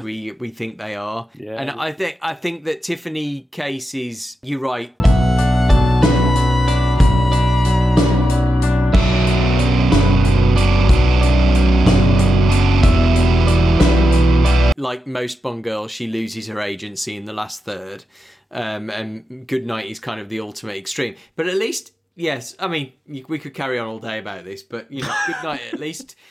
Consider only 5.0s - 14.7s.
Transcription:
<<
  \new Staff \with { instrumentName = "Violin" } { \time 6/8 \key b \minor \tempo 4. = 62 fis''4 a''8 b''4. | b''2 r4 | r2. | r2. |
r2. | }
  \new Staff \with { instrumentName = "Clean electric guitar" } { \time 6/8 \key b \minor e''4 d''8 b'4 d''8~ | d''8 d''4 d''4 r8 | e''4 d''8 b'4 d''8~ | d''8 d''4 d''4 r8 |
e''4 d''8 b'4 d''8 | }
  \new Staff \with { instrumentName = "Distorted electric guitar" } { \clef bass \time 6/8 \key b \minor r2. | r2. | <b,, fis, b, fis d'>2~ <b,, fis, b, fis d'>8 <b,, fis, b, fis d'>8 | <b,, fis, b, fis d'>2~ <b,, fis, b, fis d'>8 <b,, fis, b, fis d'>8 |
<e, b, e g b e'>2~ <e, b, e g b e'>8 <e, b, e g b e'>8 | }
  \new Staff \with { instrumentName = "Clean electric guitar" } { \clef bass \time 6/8 \key b \minor b,,8 d'8 fis8 fis,8 fis8 d'8 | b,,8 d'8 fis8 fis,8 fis8 d'8 | b,,8 fis,8 fis,8 b,8 fis,8 b,8 | b,,8 fis,8 fis,8 b,8 fis,8 b,8 |
e,8 b,8 e8 g8 e8 g8 | }
  \new Staff \with { instrumentName = "Fingered electric bass" } { \clef bass \time 6/8 \key b \minor b,,2. | b,,2. | b,,4. fis,,4. | b,,4. fis,,4. |
e,,4. b,,4. | }
  \new DrumStaff \with { instrumentName = "Drums" } \drummode { \time 6/8 <hh bd>8 hh8 <hh bd>8 <hh sn>8 hh8 hh8 | <hh bd>8 hh8 hh8 <hh sn>8 hh8 hh8 | <cymc bd>8 hh8 hh8 <hh sn>8 hh8 hh8 | <hh bd>8 hh8 hh8 <hh bd sn>8 hh8 hh8 |
<hh bd>8 hh8 hh8 <hh sn>8 hh8 hh8 | }
>>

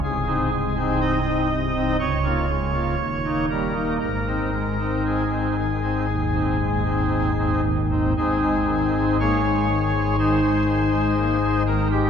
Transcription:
<<
  \new Staff \with { instrumentName = "Pipe organ" } { \time 4/4 \key aes \major \tempo 4 = 60 aes'4 ees''4 des''4. bes'8 | bes'4 aes'2~ aes'8 r8 | <c' ees' aes'>4 <aes' des''>4 <ees' aes' c''>4. bes'16 g'16 | }
  \new Staff \with { instrumentName = "Pipe organ" } { \time 4/4 \key aes \major << { c,16 <c' ees'>16 aes16 <c' ees'>8 <c' ees'>16 c16 <c' ees'>16 des,16 <bes f'>16 aes16 <bes f'>16 ees,16 <bes ees'>16 g16 <bes ees'>16 | aes,16 <c' ees'>16 aes16 <c' ees'>8 <c' ees'>16 ees16 <c' ees'>16 ees,16 <c' ees'>16 aes16 <c' ees'>8 <c' ees'>16 ees16 <c' ees'>16 | aes,16 aes16 ees16 aes16 bes16 aes16 ees16 aes16 ees16 aes16 ees16 aes16 bes16 aes16 ees16 aes16 | } \\ { c,,2 des,,4 ees,,4 | aes,,2 ees,,2 | aes,,1 | } >> }
>>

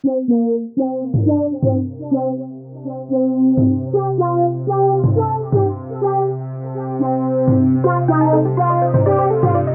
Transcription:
<<
  \new Staff \with { instrumentName = "Synth arpeggio sound" } { \time 4/4 \key f \mixolydian \tempo 4 = 123 r1 | r1 | r1 | r1 |
c''16 c'''16 g''16 a''16 a'16 g'16 c'''16 ees''16 c''16 c''16 d''16 c''16 a'16 g'16 d''16 ees''16 | }
  \new Staff \with { instrumentName = "Analog polysynth" } { \time 4/4 \key f \mixolydian c'16 r16 bes8 r8 c'8 r8 d'8 r16 c'16 r8 | r16 c'8 r4. c'4. r16 | g'16 r16 f'8 r8 g'8 r8 a'8 r16 g'16 r8 | r16 g'8 r4. c'4. r16 |
f'16 r16 ees'8 r8 f'8 r8 g'8 r16 f'16 r8 | }
  \new Staff \with { instrumentName = "Synth drone" } { \clef bass \time 4/4 \key f \mixolydian c1~ | c1~ | c1~ | c1~ |
c1 | }
  \new DrumStaff \with { instrumentName = "Drums" } \drummode { \time 4/4 r4 r4 r16 toml8. r16 toml8. | r4 r4 r4 r16 toml8. | r4 r4 r16 toml8. r16 toml8. | r4 r4 r4 r16 toml8. |
r4 r4 r16 toml8. r16 toml8. | }
>>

